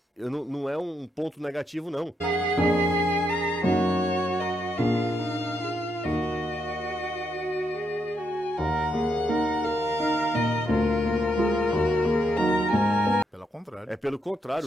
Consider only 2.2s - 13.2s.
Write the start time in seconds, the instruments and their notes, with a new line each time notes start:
Already playing: grand piano F2 A#3 D4 G#4, cello G#4
2.23 viola A#4, violin F#5
2.57 grand piano F2 A#3 D4 G#4, violin G#5
3.30 viola A#4, violin A#5
3.64 grand piano F#2 A#3 D#4 F#4, cello F#4, violin C#5
4.40 viola A#4, violin D#5
4.78 grand piano A#2 A#3 D4 G#4, cello F4, violin F5
5.19 cello D#4
5.61 cello F4, viola G#4
6.04 grand piano D#2 A#3 D#4 F#4, cello F#4, violin D#5
6.90 viola F#4
7.32 viola F#4
7.75 viola G#4
8.17 viola F#4, violin G#5
8.57 grand piano D#2, viola A#4, violin F#5
8.94 grand piano A#3, viola G#4
9.29 cello A#3, grand piano D#4, viola A#4
9.64 viola A#4, grand piano A#4, violin F5
10.00 grand piano D#4
10.35 grand piano A#2, cello A#3, violin D#5
10.69 grand piano D2, viola F4, violin A#4
11.05 grand piano A#3
11.37 cello G#3, grand piano F4 G#4
11.72 grand piano D#2, viola F#4
12.05 grand piano A#3, viola G#4
12.37 cello F#3, grand piano D#4 F#4, viola A#4, violin A#5
12.71 grand piano G#2, violin G#5
13.06 grand piano B3